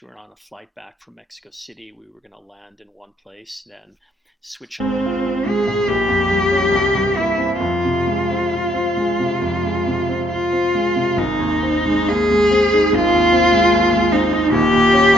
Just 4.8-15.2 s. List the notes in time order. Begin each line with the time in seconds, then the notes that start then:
Already playing: G#1 G#2 G#3 C4
4.86 C4
5.05 F4
5.27 C4
5.46 G#3 G#4
5.67 G#2
5.88 A#1 G4
6.08 F2
6.30 G3
6.52 C#4
6.72 C2
6.95 G2
7.16 A#3 E4
7.38 C4
7.60 F2 F4
7.85 C3
8.07 G#3
8.31 C4
8.53 F4
8.74 C4
8.97 G#3
9.19 C3
9.42 F2
9.63 G#3
9.87 C3
10.09 C4
10.29 F4
10.53 C4
10.75 G#3
10.96 C3
11.17 G#1 D#4
11.39 D#2
11.63 C4
11.86 G#3
12.08 D#2 G#4
12.31 G#3
12.51 C4
12.74 D#4
12.93 G#1 F4
13.13 D#2
13.33 C4
13.52 G#3
13.72 D#2
13.93 G#3
14.12 C4 D#4
14.33 D#4
14.51 D#1 D#2 G4
14.73 A#2
14.93 C#4
15.14 A#3